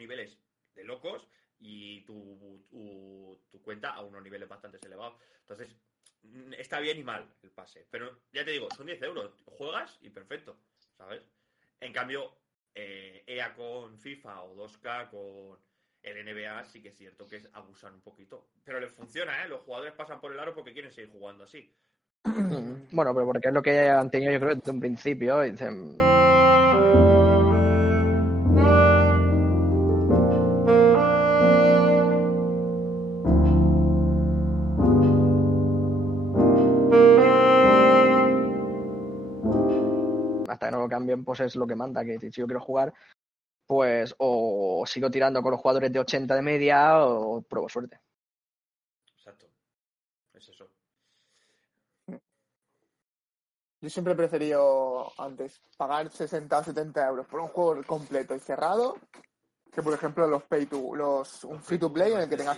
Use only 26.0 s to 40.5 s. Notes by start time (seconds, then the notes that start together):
Already playing: F2 C3 D3 E3 F3 G3 A3 C4
26.73 G3
26.93 F2 C3 E3 G3 A3
27.51 A3
28.45 F2 C3
28.50 D#3 G3
28.54 A3 D4
29.31 D#4
29.50 F4
29.71 G4
29.89 A4
30.09 A#2 F3 C4 D4 A4
30.67 A#3
30.95 D4
31.39 F3 A#3 C4
33.25 D2 D3 F3 C4 E4
34.77 G2 D3 G#3 B3
34.82 F4
36.34 C3 G3 A#3 D4
36.38 D#4 F4
36.92 A#3
37.18 C4
37.63 G3 A3 C4 D4
39.43 A2 A3
39.48 C4 D#4
39.54 G4